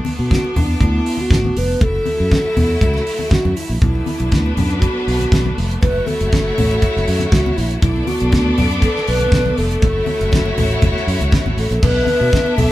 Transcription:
Already playing: A3 B3 D4
0.05 open hi-hat, high conga
0.19 B2
0.31 F#4, kick, snare, closed hi-hat, muted conga, high conga
0.44 muted conga
0.56 E2 D4, open hi-hat, low conga
0.81 D2 E4, kick, closed hi-hat
1.06 open hi-hat
1.17 F#4, high conga
1.31 A1, kick, snare, closed hi-hat
1.44 high conga
1.56 F1 B4, open hi-hat
1.81 F#1 F#3 A3 E4 A4, kick, closed hi-hat, muted conga, low conga
1.95 muted conga
2.06 open hi-hat, high conga
2.20 F#2
2.31 kick, snare, closed hi-hat, high conga
2.57 E2, open hi-hat, low conga
2.81 C#2, kick, closed hi-hat, muted conga
2.94 snare, muted conga
3.07 open hi-hat
3.19 high conga
3.31 F#4, kick, snare, closed hi-hat
3.45 F#2, muted conga, high conga
3.56 E4, open hi-hat
3.69 A#1
3.81 B1 F#3 A3 B3 D4 E4 B4, kick, closed hi-hat, muted conga, low conga
3.95 muted conga
4.06 open hi-hat, high conga
4.20 B1, closed hi-hat
4.32 D2, kick, snare, closed hi-hat, muted conga, high conga
4.46 muted conga
4.56 F#2 D4, open hi-hat, low conga
4.71 closed hi-hat
4.80 F#4, kick, closed hi-hat
5.07 B1, open hi-hat
5.19 closed hi-hat, high conga
5.32 B1, kick, snare, closed hi-hat
5.46 muted conga, high conga
5.58 F1, open hi-hat
5.71 closed hi-hat
5.81 F#1 F#3 A3 E4 F#4 B4 C#5, kick, closed hi-hat, low conga
6.06 A4, open hi-hat, high conga
6.21 F#1, closed hi-hat
6.32 F#1, kick, snare, closed hi-hat, high conga
6.58 A1, open hi-hat, low conga
6.71 closed hi-hat
6.82 kick, closed hi-hat, muted conga
6.97 F#1, snare
7.07 F#2, open hi-hat
7.19 closed hi-hat, high conga
7.31 C#2 F#4, kick, snare, closed hi-hat, muted conga
7.46 muted conga, high conga
7.57 A#1 E4, open hi-hat
7.71 closed hi-hat
7.82 B1 A3 B3 D4 E4 A4 D5, kick, closed hi-hat, low conga
7.96 muted conga
8.07 F#4, open hi-hat, high conga
8.20 B1, closed hi-hat
8.32 D2, kick, snare, closed hi-hat, muted conga, high conga
8.58 F#2, open hi-hat, low conga
8.71 closed hi-hat
8.82 A4, kick, closed hi-hat
8.96 snare
9.07 B1 B4, open hi-hat
9.19 closed hi-hat, high conga
9.32 B1, kick, snare, closed hi-hat, muted conga
9.46 muted conga, high conga
9.57 F1 A4, open hi-hat
9.71 closed hi-hat
9.82 F#1 F#3 A3 E4 F#4 C#5, kick, closed hi-hat, muted conga, low conga
10.06 open hi-hat, high conga
10.21 F#1, closed hi-hat
10.32 F#1, kick, snare, closed hi-hat, muted conga, high conga
10.45 muted conga
10.58 A1, open hi-hat, low conga
10.71 closed hi-hat
10.82 F#1, kick, closed hi-hat, muted conga, low conga
10.94 snare, muted conga
11.07 F#2, open hi-hat
11.19 C#2, closed hi-hat, high conga
11.32 kick, snare, closed hi-hat, muted conga
11.46 G#1, high conga
11.57 A1 A4, open hi-hat
11.71 A#1, closed hi-hat
11.82 B1 A3 B3 D4 E4 B4 E5, kick, crash, muted conga, low conga
12.06 open hi-hat, high conga
12.21 B2
12.33 kick, snare, closed hi-hat, high conga
12.46 muted conga
12.57 B1 A4, open hi-hat, low conga

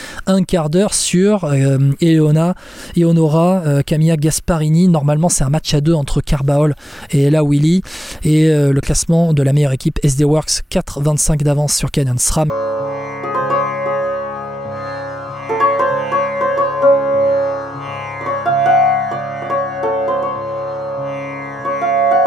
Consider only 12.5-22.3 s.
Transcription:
Already playing: C#2 G#2 C#3 A4 C#5
12.79 C#3
13.23 G#4
13.34 C5
13.40 C#3
13.50 C#5
13.86 G#4
14.02 C#2
14.65 G#2
15.27 C#3
15.49 A4
15.60 C#5
15.79 C5
15.90 C#3
16.12 C#5
16.41 C5
16.51 C#2
16.57 C#5
16.82 C#4
17.13 G#2
17.74 C#3
17.87 G#2
18.21 D5
18.26 C#5
18.46 C#3 F5
18.66 F#5
19.11 C#3 D5
19.42 D5
19.50 C#5
19.73 C#2
19.83 A4
20.08 C5
20.22 C#5
20.35 G#2
20.97 C#3
21.59 C#3
21.65 C#5
21.81 F5
22.11 F#5
22.22 C#2

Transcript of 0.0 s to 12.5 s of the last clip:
un quart d'heure sur euh, Eleona, Eleonora, Camilla Gasparini. Normalement c'est un match à entre Carbaol et Ella Willy. Et euh, le classement de la meilleure équipe SD Works 4,25 d'avance sur Canyon SRAM,